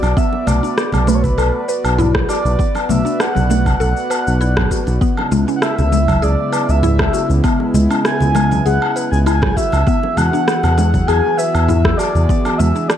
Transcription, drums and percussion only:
0.02 high bongo soft
0.02 cabasa soft
0.02 low woodblock medium
0.17 kick loud
0.17 cabasa soft
0.33 high bongo soft
0.47 high conga medium
0.47 cabasa medium
0.47 low woodblock medium
0.64 cabasa soft
0.78 cross-stick medium
0.78 cabasa soft
0.92 high conga medium
0.92 cabasa soft
0.92 low woodblock medium
1.07 high bongo medium
1.07 cabasa medium
1.24 kick medium
1.24 high conga medium
1.24 cabasa soft
1.38 cabasa soft
1.38 low woodblock medium
1.69 cabasa medium
1.85 cabasa soft
1.85 low woodblock medium
1.99 low conga loud
1.99 cabasa soft
2.15 kick loud
2.15 cross-stick medium
2.29 cabasa medium
2.29 low woodblock medium
2.45 high conga soft
2.45 cabasa soft
2.59 kick loud
2.59 cabasa soft
2.75 high bongo soft
2.75 cabasa soft
2.75 low woodblock medium
2.89 high conga medium
2.89 cabasa medium
3.06 cabasa soft
3.20 cross-stick medium
3.20 cabasa soft
3.20 low woodblock medium
3.36 high conga medium
3.36 cabasa soft
3.51 high bongo medium
3.51 cabasa medium
3.66 kick medium
3.66 high conga medium
3.66 cabasa soft
3.66 low woodblock medium
3.81 cabasa soft
3.97 cabasa soft
4.11 cabasa medium
4.11 low woodblock medium
4.27 cabasa soft
4.41 cabasa soft
4.57 kick loud
4.57 cross-stick medium
4.57 low conga medium
4.57 low woodblock medium
4.71 kick medium
4.71 cabasa medium
4.87 high bongo medium
4.87 cabasa soft
5.01 kick loud
5.01 cabasa soft
5.17 high bongo soft
5.17 low woodblock medium
5.32 high conga medium
5.32 cabasa medium
5.48 cabasa soft
5.62 cross-stick medium
5.62 cabasa soft
5.62 low woodblock medium
5.79 high conga medium
5.79 cabasa soft
5.92 high bongo medium
5.92 cabasa medium
6.08 kick medium
6.08 high conga medium
6.08 cabasa soft
6.08 low woodblock medium
6.23 cabasa soft
6.53 cabasa medium
6.53 low woodblock medium
6.69 cabasa soft
6.83 low conga medium
6.83 cabasa soft
6.99 kick medium
6.99 cross-stick medium
6.99 low woodblock medium
7.14 cabasa medium
7.30 high conga soft
7.30 cabasa soft
7.44 kick loud
7.44 cabasa soft
7.44 low woodblock medium
7.60 high bongo soft
7.75 high conga medium
7.75 cabasa medium
7.91 cabasa soft
7.91 low woodblock medium
8.05 cross-stick medium
8.05 cabasa soft
8.20 high conga medium
8.20 cabasa soft
8.35 high bongo medium
8.35 cabasa medium
8.35 low woodblock medium
8.52 high conga medium
8.52 cabasa soft
8.66 cabasa soft
8.82 low woodblock medium
8.97 cabasa medium
9.13 cabasa soft
9.27 cabasa soft
9.27 low woodblock medium
9.42 kick loud
9.42 cross-stick medium
9.42 low conga medium
9.57 kick medium
9.57 cabasa medium
9.72 high bongo soft
9.72 cabasa soft
9.72 low woodblock medium
9.87 kick loud
9.87 cabasa soft
10.03 high bongo medium
10.17 high conga medium
10.17 cabasa medium
10.17 low woodblock medium
10.34 cabasa soft
10.48 cross-stick medium
10.48 cabasa soft
10.63 high conga medium
10.63 cabasa soft
10.63 low woodblock medium
10.78 high bongo medium
10.78 cabasa medium
10.94 kick medium
10.94 high conga medium
10.94 cabasa soft
11.08 cabasa soft
11.08 low woodblock medium
11.39 cabasa medium
11.55 cabasa soft
11.55 low woodblock medium
11.69 low conga medium
11.69 cabasa soft
11.85 kick loud
11.85 cross-stick medium
11.99 cabasa medium
11.99 low woodblock medium
12.15 high conga soft
12.15 cabasa soft
12.29 kick loud
12.29 cabasa soft
12.45 high bongo medium
12.45 cabasa soft
12.45 low woodblock medium
12.60 high conga medium
12.60 cabasa medium
12.76 cabasa soft
12.90 cross-stick medium
12.90 cabasa soft
12.90 low woodblock medium

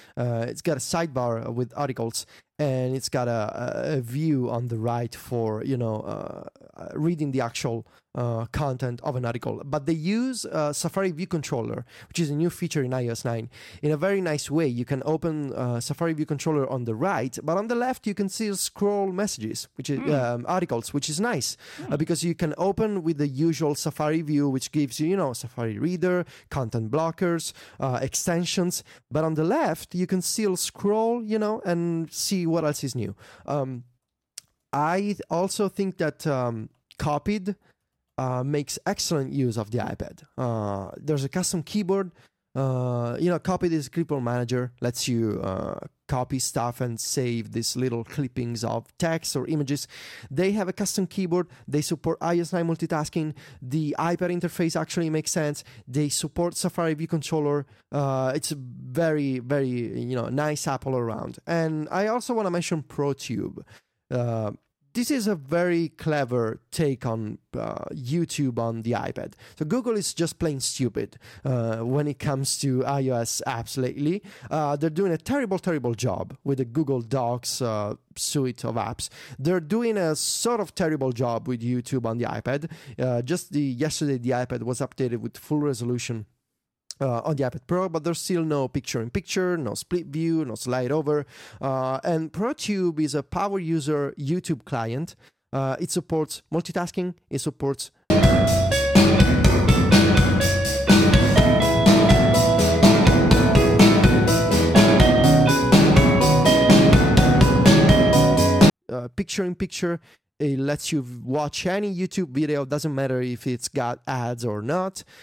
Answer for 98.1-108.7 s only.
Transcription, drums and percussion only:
98.23 kick medium
98.23 closed hi-hat medium
98.47 closed hi-hat medium
98.72 closed hi-hat medium
98.95 snare loud
98.95 closed hi-hat medium
99.20 kick loud
99.20 closed hi-hat medium
99.44 kick loud
99.44 closed hi-hat medium
99.69 kick medium
99.69 closed hi-hat medium
99.92 snare loud
99.92 closed hi-hat medium
100.17 kick medium
100.17 closed hi-hat medium
100.41 closed hi-hat medium
100.65 closed hi-hat medium
100.89 snare loud
100.89 closed hi-hat medium
101.14 kick loud
101.14 open hi-hat medium
101.37 kick loud
101.37 closed hi-hat medium
101.62 closed hi-hat medium
101.86 snare loud
101.86 closed hi-hat medium
102.09 kick medium
102.09 closed hi-hat medium
102.34 closed hi-hat medium
102.58 snare soft
102.58 closed hi-hat medium
102.83 snare loud
102.83 closed hi-hat medium
103.07 kick loud
103.07 closed hi-hat medium
103.31 kick loud
103.31 closed hi-hat medium
103.55 kick medium
103.55 closed hi-hat medium
103.79 snare loud
103.79 closed hi-hat medium
104.03 kick medium
104.03 closed hi-hat medium
104.27 closed hi-hat medium
104.51 snare soft
104.51 closed hi-hat medium
104.76 snare loud
104.76 closed hi-hat loud
105.00 kick loud
105.00 closed hi-hat medium
105.24 closed hi-hat medium
105.49 closed hi-hat medium
105.72 snare loud
105.72 closed hi-hat medium
105.96 kick loud
105.96 closed hi-hat medium
106.21 closed hi-hat medium
106.45 snare soft
106.45 closed hi-hat medium
106.70 snare loud
106.70 closed hi-hat medium
106.93 kick loud
106.93 closed hi-hat medium
107.17 kick loud
107.17 closed hi-hat medium
107.41 kick medium
107.41 closed hi-hat medium
107.65 snare loud
107.65 closed hi-hat medium
107.89 kick medium
107.89 closed hi-hat medium
108.13 closed hi-hat medium
108.37 closed hi-hat medium
108.61 snare loud
108.61 closed hi-hat medium

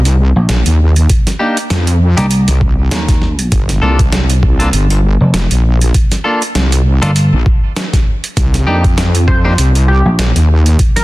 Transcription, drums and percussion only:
0.05 closed hi-hat medium
0.49 snare loud
0.49 closed hi-hat medium
0.66 closed hi-hat medium
0.96 closed hi-hat soft
1.10 kick loud
1.10 closed hi-hat medium
1.27 snare soft
1.27 closed hi-hat medium
1.57 closed hi-hat soft
1.70 snare loud
1.70 closed hi-hat medium
1.87 closed hi-hat soft
2.18 closed hi-hat soft
2.31 closed hi-hat medium
2.48 closed hi-hat medium
2.61 kick loud
2.91 snare loud
2.91 closed hi-hat medium
3.08 kick loud
3.08 snare soft
3.08 closed hi-hat medium
3.22 snare soft
3.39 closed hi-hat soft
3.52 kick loud
3.52 closed hi-hat medium
3.69 snare soft
3.69 closed hi-hat medium
3.99 kick loud
3.99 closed hi-hat soft
4.12 snare loud
4.12 closed hi-hat medium
4.30 closed hi-hat soft
4.43 kick loud
4.60 closed hi-hat soft
4.73 closed hi-hat medium
4.90 closed hi-hat soft
5.34 snare loud
5.34 closed hi-hat medium
5.51 closed hi-hat medium
5.81 closed hi-hat soft
5.94 kick loud
5.94 closed hi-hat medium
6.12 snare soft
6.12 closed hi-hat soft
6.42 closed hi-hat soft
6.55 snare loud
6.55 closed hi-hat medium
6.72 closed hi-hat medium
7.03 closed hi-hat soft
7.16 closed hi-hat medium
7.46 kick loud
7.76 snare loud
7.76 closed hi-hat medium
7.93 kick loud
7.93 snare soft
7.93 closed hi-hat medium
8.24 closed hi-hat soft
8.37 kick loud
8.37 closed hi-hat medium
8.54 snare soft
8.54 closed hi-hat soft
8.84 kick loud
8.84 closed hi-hat soft
8.98 snare loud
8.98 closed hi-hat medium
9.15 closed hi-hat soft
9.28 kick loud
9.58 closed hi-hat medium
9.75 closed hi-hat soft
10.19 snare loud
10.19 closed hi-hat medium
10.36 closed hi-hat soft
10.66 closed hi-hat soft
10.79 kick loud
10.79 closed hi-hat medium
10.96 snare soft
10.96 closed hi-hat soft

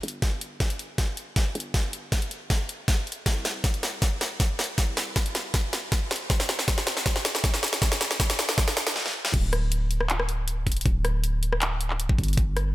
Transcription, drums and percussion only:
0.03 closed hi-hat soft
0.08 closed hi-hat medium
0.22 kick medium
0.22 snare medium
0.22 closed hi-hat medium
0.41 closed hi-hat medium
0.60 kick loud
0.60 snare medium
0.60 closed hi-hat medium
0.70 closed hi-hat medium
0.79 closed hi-hat medium
0.98 kick loud
0.98 snare medium
0.98 closed hi-hat medium
1.17 closed hi-hat medium
1.36 kick medium
1.36 snare medium
1.36 closed hi-hat medium
1.55 closed hi-hat soft
1.60 closed hi-hat medium
1.74 kick medium
1.74 snare medium
1.74 closed hi-hat medium
1.93 closed hi-hat medium
2.12 kick medium
2.12 snare medium
2.12 closed hi-hat medium
2.22 closed hi-hat medium
2.31 closed hi-hat medium
2.50 kick loud
2.50 snare medium
2.50 closed hi-hat medium
2.69 closed hi-hat medium
2.88 kick medium
2.88 snare medium
2.88 closed hi-hat medium
3.07 closed hi-hat soft
3.12 closed hi-hat medium
3.26 kick medium
3.26 snare medium
3.26 closed hi-hat medium
3.45 snare medium
3.45 closed hi-hat medium
3.64 kick loud
3.64 snare medium
3.64 closed hi-hat medium
3.74 closed hi-hat medium
3.83 snare medium
3.83 closed hi-hat medium
4.02 kick loud
4.02 snare medium
4.02 closed hi-hat medium
4.21 snare medium
4.21 closed hi-hat medium
4.40 kick loud
4.40 snare medium
4.40 closed hi-hat medium
4.59 snare medium
4.59 closed hi-hat soft
4.64 closed hi-hat medium
4.78 kick medium
4.78 snare medium
4.78 closed hi-hat medium
4.97 snare medium
4.97 closed hi-hat medium
5.16 kick medium
5.16 snare medium
5.16 closed hi-hat medium
5.26 closed hi-hat medium
5.35 snare medium
5.35 closed hi-hat medium
5.54 kick loud
5.54 snare medium
5.54 closed hi-hat medium
5.73 snare medium
5.73 closed hi-hat medium
5.92 kick loud
5.92 snare medium
5.92 closed hi-hat medium
6.11 snare medium
6.11 closed hi-hat soft
6.16 closed hi-hat medium
6.30 kick loud
6.30 snare medium
6.30 closed hi-hat medium
6.40 snare medium
6.49 snare medium
6.49 closed hi-hat medium
6.59 snare medium
6.68 kick loud
6.68 snare loud
6.68 closed hi-hat medium
6.78 snare medium
6.78 closed hi-hat medium
6.87 snare loud
6.87 closed hi-hat medium
6.97 snare medium
7.06 kick loud
7.06 snare loud
7.06 closed hi-hat medium
7.16 snare medium
7.25 snare medium
7.25 closed hi-hat medium
7.35 snare medium
7.44 kick loud
7.44 snare loud
7.44 closed hi-hat medium
7.54 snare medium
7.63 snare loud
7.63 closed hi-hat soft
7.68 closed hi-hat medium
7.73 snare medium
7.82 kick loud
7.82 snare loud
7.82 closed hi-hat medium
7.92 snare medium
8.01 snare loud
8.01 closed hi-hat medium
8.11 snare medium
8.20 kick loud
8.20 snare loud
8.20 closed hi-hat medium
8.30 snare loud
8.30 closed hi-hat medium
8.39 snare loud
8.39 closed hi-hat medium
8.49 snare medium
8.58 kick loud
8.58 snare loud
8.58 closed hi-hat medium
8.68 snare medium
8.77 snare loud
8.77 closed hi-hat medium
8.87 snare loud
8.96 snare medium
9.06 snare medium
9.25 snare medium
9.34 kick loud
9.34 closed hi-hat medium
9.34 crash loud
9.53 cross-stick medium
9.53 closed hi-hat medium
9.72 closed hi-hat medium
9.91 closed hi-hat medium
10.01 cross-stick medium
10.10 clap loud
10.10 closed hi-hat medium
10.20 cross-stick medium
10.29 closed hi-hat medium
10.48 closed hi-hat medium
10.67 kick medium
10.67 closed hi-hat medium
10.72 closed hi-hat medium
10.77 closed hi-hat medium
10.81 closed hi-hat medium
10.86 kick loud
10.86 closed hi-hat medium
11.05 cross-stick medium
11.05 closed hi-hat medium
11.24 closed hi-hat medium
11.43 closed hi-hat medium
11.53 cross-stick medium
11.62 clap loud
11.62 closed hi-hat medium
11.81 closed hi-hat medium
11.90 clap soft
12.00 closed hi-hat medium
12.09 kick loud
12.18 kick medium
12.18 closed hi-hat soft
12.24 closed hi-hat medium
12.28 closed hi-hat soft
12.33 closed hi-hat medium
12.37 kick loud
12.37 closed hi-hat medium
12.57 cross-stick medium
12.57 closed hi-hat medium

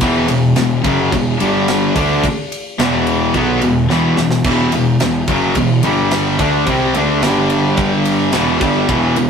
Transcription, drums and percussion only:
0.01 kick loud
0.01 ride loud
0.28 ride medium
0.56 snare loud
0.56 ride loud
0.84 kick loud
0.84 ride medium
1.12 kick medium
1.12 ride loud
1.40 ride medium
1.68 snare loud
1.68 ride loud
1.96 kick loud
1.96 ride medium
2.24 kick medium
2.24 ride loud
2.52 ride medium
2.79 snare loud
2.79 ride medium
3.07 ride medium
3.34 kick loud
3.34 ride medium
3.62 ride medium
3.90 snare medium
4.17 snare loud
4.31 snare medium
4.44 kick loud
4.44 crash medium
4.44 ride medium
4.72 ride medium
5.00 snare loud
5.00 ride loud
5.28 kick loud
5.28 ride medium
5.55 kick medium
5.55 ride loud
5.83 ride medium
6.11 snare loud
6.11 ride loud
6.39 kick loud
6.39 ride medium
6.67 kick medium
6.67 ride loud
6.95 ride medium
7.22 snare loud
7.22 ride loud
7.50 ride medium
7.77 kick loud
7.77 ride medium
8.05 ride medium
8.32 snare loud
8.32 ride loud
8.61 kick loud
8.61 ride medium
8.89 kick loud
8.89 ride medium
9.16 ride medium

